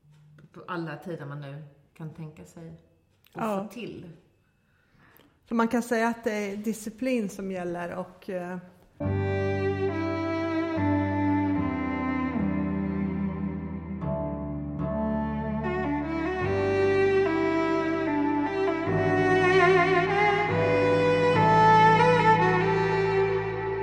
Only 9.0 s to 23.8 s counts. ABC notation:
X:1
M:3/4
L:1/16
Q:1/4=73
K:G
V:1 name="Cello"
G4 E4 D4 | C4 G,8 | z4 A,4 F D E F | G4 E4 D2 G E |
F6 ^G2 B4 | A3 B A F G4 z2 |]
V:2 name="Harp"
d12 | z12 | z12 | z12 |
z12 | z12 |]
V:3 name="Harp" clef=bass
[G,,G,B,D]8 [G,,G,B,D]4 | [E,,G,C]4 [E,,G,C]8 | [D,,F,A,D]4 [D,,F,A,D]8 | [G,,,G,B,D]12 |
[^G,,,E,B,D]8 [G,,,E,B,D]4 | [A,,,E,G,C]12 |]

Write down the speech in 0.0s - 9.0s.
på alla tider man nu kan tänka sig och Ja. få till. Så man kan säga att det är disciplin som gäller och eh,